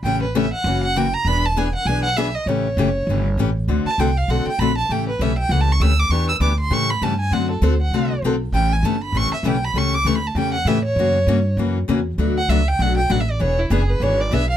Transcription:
X:1
M:4/4
L:1/8
Q:"Swing" 1/4=198
K:Amix
V:1 name="Violin"
g B e f2 f g ^a | b a ^g f g f e ^d | c6 z2 | z a g =f ^f g b a |
g B e g (3f a c' e' d' | c' e' d' =c' ^c' b a ^g | f A =c f2 z3 | g ^g a b c' e =g b |
c' d' (3c' b a g f e c- | c4 z4 | z f e g f g (3f e d | c E ^G B c d e =f |]
V:2 name="Steel-string acoustic guitar"
[C,E,A,CG] z [C,E,A,CG] z [C,E,^A,CF] z [C,E,A,CF] z | [E,B,D^G] z [E,B,DG] z [E,B,DG] z [E,B,DG] z | [C,E,A,CG] z [C,E,A,CG] z [C,E,A,CG] z [C,E,A,CG] z | [D,A,=CFA] z [D,A,CFA] z [D,A,CFA] z [D,A,CFA] z |
[C,E,A,CG] z [C,E,A,CG] z [C,E,A,CG] z [C,E,A,CG] z | [E,B,DG] z [E,B,DG] z [C,E,A,CG] z [C,E,A,CG] z | [D,A,=CFA] z [D,A,CFA] z [D,A,CFA] z [D,A,CFA] z | [C,E,A,CG] z [C,E,A,CG] z [C,E,A,CG] z [C,E,A,CG] z |
[C,E,A,CG] z [C,E,A,CG] z [C,E,A,CG] z [C,E,A,CG] z | [C,E,^A,CF] z [C,E,A,CF] z [C,E,A,CF] z [C,E,A,CF] z | [B,,F,A,DF] z [B,,F,A,DF] z [B,,F,A,DF] z [B,,F,A,DF] z | [E,B,D^G] z [E,B,DG] z [E,B,DG] z [E,B,DG] z |]
V:3 name="Upright bass" clef=bass
A,,,4 F,,,4 | E,,,4 B,,,4 | A,,,2 F,,,2 G,,,2 A,,,2 | D,, z =C,,2 B,,, z _B,,,2 |
A,,,2 B,,,2 C,,2 D,,2 | E,,2 D,,2 A,,2 G,,2 | F,,2 D,,2 =C,,2 B,,,2 | A,,,2 G,,,2 A,,, z B,,,2 |
C,,2 D,,2 E,,2 A,,2 | F,,2 G,,2 F,,2 E,,2 | D,,2 C,,2 B,,,2 A,,,2 | E,,,2 F,,,2 ^G,,,2 B,,,2 |]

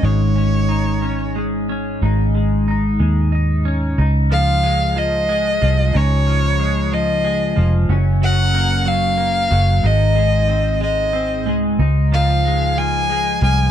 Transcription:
X:1
M:6/8
L:1/8
Q:3/8=61
K:Db
V:1 name="Violin"
d4 z2 | z6 | z f2 e3 | d3 e2 z |
z g2 f3 | e3 e2 z | z f2 a2 a |]
V:2 name="Clean electric guitar" clef=bass
[A,,A,DE] D E D A, D | [A,,E] A, E A, E D | E F, A, F, A, F, | [D,E] F, A, F, A, F, |
[G,,D] G, B, G, B, G, | [A,,E] A, C A, C A, | E F, A, F, A, F, |]
V:3 name="Fingered electric bass" clef=bass
A,,,6 | A,,,3 E,,3 | D,,4- D,, C,, | D,,4- D,, F,,, |
G,,,4- G,,, G,,, | A,,,4- A,,, C,, | D,,4- D,, C,, |]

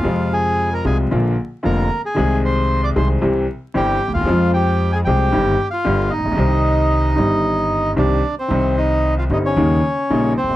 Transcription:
X:1
M:4/4
L:1/16
Q:1/4=114
K:Cm
V:1 name="Bandoneon"
[Ff]2 [Aa]3 [Bb] [Aa]2 z4 [Bb]3 [Aa]- | [Aa]2 [cc']3 [dd'] [cc']2 z4 [Gg]3 [Ff]- | [Ff]2 [Gg]3 [Aa] [Gg]4- [Gg] [Ff]3 [Ee]2- | [Ee]12 [Dd]3 [Cc]- |
[Cc]2 [Ee]3 [Ff] [Ee] [_D_d]6- [Dd] [Cc]2 |]
V:2 name="Upright piano" clef=bass
[F,,C,F,A,F]6 [C,,C,F,A,F]2 [B,,,B,,D,F,B,F]2 z2 [F,,,F,,D,F,B,F]2 z2 | [C,,C,E,A,CA]6 [C,,C,E,A,CA]2 [C,,C,=E,G,CG]2 z2 [G,,,G,,E,G,CG]2 z/2 D,,/2 _E,,/2 =E,,/2 | [F,,F,A,CF]6 [C,,C,F,A,CA]2 [G,,,G,,E,G,CG]2 z2 [G,,,G,,D,G,=B,G]2 z/2 =A,,,/2 _B,,,/2 =B,,,/2 | [C,,C,E,G,CG]6 [G,,,G,,E,G,CG]6 [C,,C,E,G,CG]2 z2 |
[C,,C,E,G,CE]6 [G,,,G,,D,G,CE]2 [E,,_D,E,G,B,E]2 z2 [B,,,B,,D,G,B,E]2 z/2 F,,,/2 ^F,,,/2 z/2 |]
V:3 name="Upright bass" clef=bass
F,,4- F,,3/2 z/2 C,,3/2 z/2 B,,,3/2 z2 z/2 F,,,3/2 z2 z/2 | C,,4- C,,3/2 z/2 C,,3/2 z/2 C,,3/2 z2 z/2 G,,,3/2 z D,,/2 E,,/2 =E,,/2 | F,,4- F,,3/2 z/2 C,,3/2 z/2 G,,,3/2 z2 z/2 G,,,3/2 z =A,,,/2 B,,,/2 =B,,,/2 | C,,4- C,,3/2 z/2 G,,,4- G,,,3/2 z/2 C,,3/2 z2 z/2 |
C,,4- C,,3/2 z/2 G,,,3/2 z/2 E,,3/2 z2 z/2 B,,,3/2 z F,,,/2 ^F,,,/2 z/2 |]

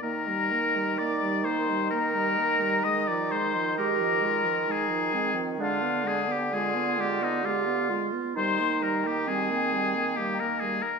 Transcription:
X:1
M:3/4
L:1/16
Q:1/4=65
K:Eb
V:1 name="Flute"
b4 d'2 c'2 b4 | e' d' c'2 b4 a4 | f2 a g a2 g e f3 z | c'2 b g a4 g b a b |]
V:2 name="Oboe"
B4 d2 c2 B4 | e d c2 B4 A4 | F2 A G A2 G E F3 z | c2 B G A4 G B A B |]
V:3 name="Clarinet"
E12- | E4 G2 F2 E2 C2 | D2 z2 F4 G2 F2 | E4 C4 B,4 |]
V:4 name="French horn" clef=bass
B, G, B, G, B, G, B, G, B, G, B, G, | A, F, A, F, A, F, A, F, A, F, A, F, | A, =B, A, B, A, B, A, B, A, B, A, B, | G, B, G, B, G, B, G, B, G, B, G, B, |]
V:5 name="Bassoon" clef=bass
E,12- | E,12 | D,8- D,2 z2 | E,12 |]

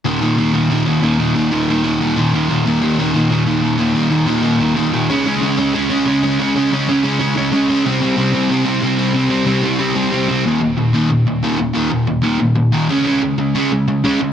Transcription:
X:1
M:4/4
L:1/8
Q:1/4=185
K:Ebmix
V:1 name="Overdriven electric guitar" clef=bass
[E,,B,,E,] [E,,B,,E,] [E,,B,,E,] [E,,B,,E,] [E,,B,,E,] [E,,B,,E,] [E,,B,,E,] [E,,B,,E,] | [E,,B,,E,] [E,,B,,E,] [E,,B,,E,] [E,,B,,E,] [E,,B,,E,] [E,,B,,E,] [E,,B,,E,] [E,,B,,E,] | [E,,B,,E,] [E,,B,,E,] [E,,B,,E,] [E,,B,,E,] [E,,B,,E,] [E,,B,,E,] [E,,B,,E,] [E,,B,,E,] | [E,,B,,E,] [E,,B,,E,] [E,,B,,E,] [E,,B,,E,] [E,,B,,E,] [E,,B,,E,] [E,,B,,E,] [D,A,D] |
[D,A,D] [D,A,D] [D,A,D] [D,A,D] [D,A,D] [D,A,D] [D,A,D] [D,A,D] | [D,A,D] [D,A,D] [D,A,D] [D,A,D] [D,A,D] [D,A,D] [D,A,D] [D,A,D] | [C,G,C] [C,G,C] [C,G,C] [C,G,C] [C,G,C] [C,G,C] [C,G,C] [C,G,C] | [C,G,C] [C,G,C] [C,G,C] [C,G,C] [C,G,C] [C,G,C] [C,G,C] [C,G,C] |
[E,,B,,E,] [E,,B,,] [E,,B,,] [E,,B,,E,] [E,,B,,] [E,,B,,] [E,,B,,E,] [E,,B,,] | [E,,B,,E,] [E,,B,,] [E,,B,,] [E,,B,,E,] [E,,B,,] [E,,B,,] [E,,B,,E,] [D,A,D] | [D,A,D] [D,A,] [D,A,] [D,A,D] [D,A,] [D,A,] [D,A,D] [D,A,] |]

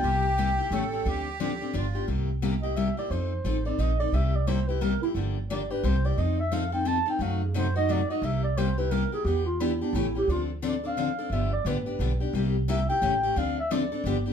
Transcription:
X:1
M:3/4
L:1/16
Q:"Swing" 1/4=176
K:Cmix
V:1 name="Clarinet"
g12- | g8 z4 | z6 _e2 =e2 d2 | c6 d2 _e2 d2 |
e2 d2 c2 =B2 _B2 E2 | z4 d2 =B2 c2 d2 | _e2 =e2 f2 g2 a2 g2 | f2 _A2 c2 ^d2 =d2 ^d2 |
e2 d2 c2 =B2 _B2 _A2 | G2 F2 E2 D2 E2 G2 | F2 z2 d2 f6 | e2 d2 =B6 z2 |
z4 e2 g6 | f2 e2 d6 z2 |]
V:2 name="Accordion"
G8 A4 | G8 F4 | z12 | z12 |
z12 | z12 | z12 | z12 |
z12 | z12 | z12 | z12 |
z12 | z12 |]
V:3 name="Steel-string acoustic guitar"
[C,G,B,EG]2 z2 [C,G,B,EG] z [B,EG]2 [^C,E,A,^CG] z [A,CG]2 | [D,F,CDA]2 z2 [D,F,CDA] z [CDA]2 [D,F,=B,DG] z [B,DG]2 | [C,G,B,EG]2 z2 [C,G,B,EG] z [B,EG]2 [C,G,B,EG] z [B,EG]2 | [F,C_EA]2 z2 [F,CEA] z [CEA]2 [F,CEA] z [CEA]2 |
[C,G,B,EG]2 z2 [C,G,B,EG] z [B,EG]2 [C,G,B,EG] z [B,EG]2 | [D,F,B,DG]2 z2 [D,F,B,DG] z [B,DG]2 [C,G,B,EG] z [B,EG]2 | [F,C_EA]2 z2 [F,CEA] z [CEA]2 [F,CEA] z [CEA]2 | [C,^F,A,^D^F]2 z2 [C,F,A,DF] z [A,DF]2 [C,F,A,DF] z [A,DF]2 |
[C,G,B,EG]2 z2 [C,G,B,EG] z [B,EG]2 [C,G,B,EG] z [B,EG]2 | [E,=B,DG]2 z2 [E,B,DG] z [B,DG]2 [^C,E,A,^CG] z [A,CG]2 | [D,F,CDA]2 z2 [D,F,CDA] z [CDA]2 [D,F,CDA] z [CDA]2 | [D,F,=B,DG]2 z2 [D,F,B,DG] z [B,DG]2 [D,F,B,DG] z [B,DG]2 |
[C,G,B,EG]2 z2 [C,G,B,EG] z [B,EG]2 [^C,E,A,^CG] z [A,CG]2 | [D,F,CDA]2 z2 [D,F,CDA] z [CDA]2 [D,F,=B,DG] z [B,DG]2 |]
V:4 name="Upright bass" clef=bass
C,,8 A,,,4 | D,,8 G,,,4 | C,,12 | F,,4 A,,,4 B,,,4 |
C,,12 | G,,,8 C,,4 | F,,12 | ^F,,12 |
C,,12 | E,,8 A,,,4 | D,,12 | G,,,4 A,,,4 =B,,,4 |
C,,8 A,,,4 | D,,8 G,,,4 |]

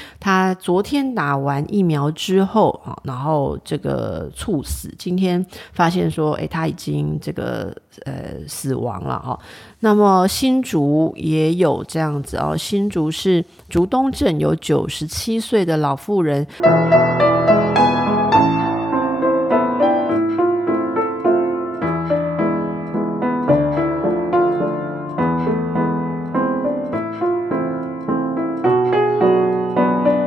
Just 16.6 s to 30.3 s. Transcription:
X:1
M:3/4
L:1/8
Q:1/4=106
K:Am
V:1 name="Upright piano"
e e d e ^g2 | a4 B, D | E F E A F2 | E D E2 z B, |
D E z F z2 | B, A, B,2 C D | E F E z2 E | ^F ^G F z B, D |]
V:2 name="Upright piano"
[E,,,E,,] B,, E, ^G, B, G, | [A,,,A,,] E, C [Ec] [Ae] [Eg] | A,,2 [A,C]2 [A,Ce]2 | E,,2 [^G,B,]2 [G,B,E]2 |
D,,2 [F,A,D]2 [F,A,D]2 | E,,2 [E,^G,]2 [E,G,B,]2 | A,,2 [E,A,C]2 [E,A,C]2 | B,,2 [^F,B,D]2 [F,D]2 |]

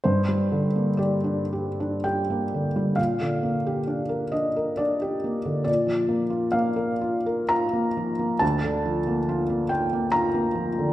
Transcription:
X:1
M:3/4
L:1/16
Q:1/4=66
K:Gm
V:1 name="Felt piano"
c4 d4 g4 | f6 e2 d4 | d4 f4 b4 | a6 g2 b4 |]
V:2 name="Felt piano"
G,, G, D, B, G D G D G B, D, G, | B,, D, B, G D B D B D G B, D, | B,, F, B, F B, B F B F B, F, B, | D,, D, F, B, F B, F B, F B, F, D, |]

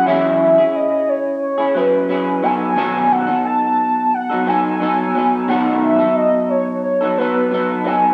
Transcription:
X:1
M:4/4
L:1/16
Q:1/4=88
K:Bmix
V:1 name="Soft synth lead"
e2 e2 d2 c2 c2 B4 g2- | g2 f2 a4 f2 g6 | f2 e2 d2 c2 c2 B4 g2 |]
V:2 name="Clean electric guitar"
[E,F,CEG]3 [CEG]6 [CEG] [F,CEG]2 [F,CEG]2 [F,B,DA]2 | [B,,D,F,B,DA]3 [F,B,DA]6 [F,B,DA] [F,B,DA]2 [F,B,DA]2 [F,B,DA]2 | [B,,D,F,B,DA]3 [F,B,DA]6 [F,B,DA] [F,B,DA]2 [F,B,DA]2 [F,B,DA]2 |]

